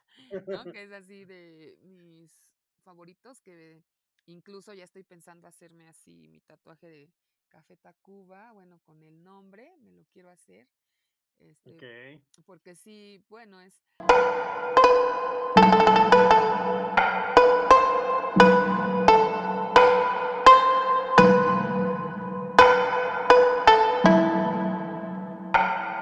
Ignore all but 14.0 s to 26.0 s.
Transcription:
14.09 B4, taiko rim
14.77 C5
14.84 B4
15.56 A4, taiko high
15.63 A4
15.72 A4
15.80 A4
15.87 A4
15.96 A4
16.12 B4
16.31 A4
16.97 taiko rim
17.37 B4
17.71 C5
18.36 B4, taiko high
19.08 A4
19.76 B4, taiko rim
20.46 C5
21.18 B4, taiko high
22.59 B4, taiko rim
23.30 B4
23.67 A4
24.04 E4, taiko high
25.54 taiko rim

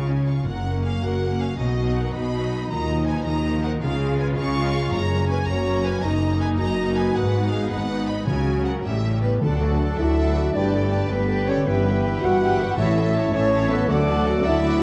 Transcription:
Already playing: C#2 C#3 C#4 G#4
0.08 C#4 C#5 G#5
0.27 F4 G#4 F5 C#6
0.45 F#1 F#2 A#4 F#5
0.65 A#3 C#4
0.83 G#4 A#4 F5
1.02 F#1 F#2 F#4 A#4 F#5
1.21 A#3 C#4 A#4
1.39 F#4 G#4 F5
1.57 B1 B2 F#3 D#4 F#4 D#5
1.77 F#3 D#4
1.94 D#5 F#5
1.98 A#4
2.13 B1 B2 D#5 F#5 B5
2.32 F#3 D#4 D#5
2.51 F#4
2.69 D#2 D#3 F4 D#5 A#5
2.89 F3 D#4
3.07 B4 D#5 G#5
3.24 D#2 D#3 D#4 D#5 F5 A#5
3.44 F3 D#4 D#5
3.63 F4 A#4 F#5
3.81 C#2 C#3 G#3 F4 G#4 F5
4.00 G#3 F4
4.19 B4 C#5 G#5
4.35 C#2 C#3 G#4 F5 G#5 C#6
4.55 G#3 F4 C#5
4.74 G#4
4.91 F#1 F#2 C#5 A#5
5.11 A#3 C#4 F#4
5.28 B4 C#5 G#5
5.46 F#1 F#2 F#4 C#5 A#5
5.67 A#3 C#4 C#5
5.85 A#4 B4 G#5
6.02 F#1 F#2 A#3 D#4 D#5 A#5
6.22 A#3 D#4
6.40 B4 D#5 G#5
6.58 F#1 F#2 F#4 D#5 A#5
6.79 A#3 D#4 D#5
6.95 A#4 B4 G#5
7.14 G#1 G#2 B4 F#5
7.35 B3 D#4
7.50 G#4 D#5 F5
7.70 G#1 G#2 D#4 B4 F#5 B5
7.91 B3 D#4 D#5
8.08 B4 D#5 B5
8.26 C#2 C#3 F#3 C#4 C#5 G#5
8.31 F#4
8.47 F#3 C#4 F#4
8.65 G#4 A#4 C#5 F#5
8.84 A1 A2 G3 C#4 E4 G4 E5
9.04 G3 C#4 G4
9.22 B3 A4 B4 C#5
9.41 D2 D3 F#3 A3 D4 A4 F#5 A5
9.51 A3
9.62 F#4 D5 F#5
9.71 A4
9.80 D4 A4 D5 F#5 A5
9.90 F#5
9.97 D2 E4 F#4 D5 E5 F#5 A5
10.09 D6
10.17 D4 A4 F#5 A5
10.27 F#5
10.35 F#4 A4 D5 F#5
10.44 A3
10.52 G1 G2 D3 A3 D4 B4 D5 G5 A5
10.56 G4
10.63 D3
10.72 B3 G4 A4 D5 G5
10.90 G4 B4 G5 A5
11.00 A4
11.09 G1 G2 D3 A3 B3 G4 A4 B4 D5 G5 A5
11.19 B5
11.27 G4 B4 G5 A5
11.38 B4
11.47 C#4 G4 A4 C#5 D5 G5
11.57 D3
11.65 G1 G2 E3 G3 B3 G4 B4 E5 G5
11.75 G3
11.85 B3 G4 B4 E5 G5
11.95 E4
12.03 G4 B4 E5 G5
12.13 E4
12.22 G1 G2 F#4 G4 B4 E5 F#5 G5
12.32 B5
12.41 G4 B4 E5 G5
12.50 B4
12.59 E4 G4 B4 E5 G5
12.69 G3
12.77 A1 A2 E3 A3 E4 C#5 E5 A5
12.87 E3
12.96 C#4 A4 E5 A5
13.06 E4
13.15 E4 C#5 E5 A5
13.24 C#5
13.32 A1 A2 E3 A3 C#4 A4 C#5 E5 A5
13.43 A5
13.52 E4 C#5 E5 A5
13.68 B3 E4 A4 B4 E5 A5
13.80 E3
13.88 D2 D3 F#3 A3 F#4 A4 D5 F#5
13.98 A3
14.07 D4 A4 D5 F#5 A5
14.17 F#4
14.25 F#4 A4 D5 F#5
14.43 D2 E4 A4 D5 E5 F#5 A5
14.54 A5
14.62 F#4 D5 F#5
14.73 D5

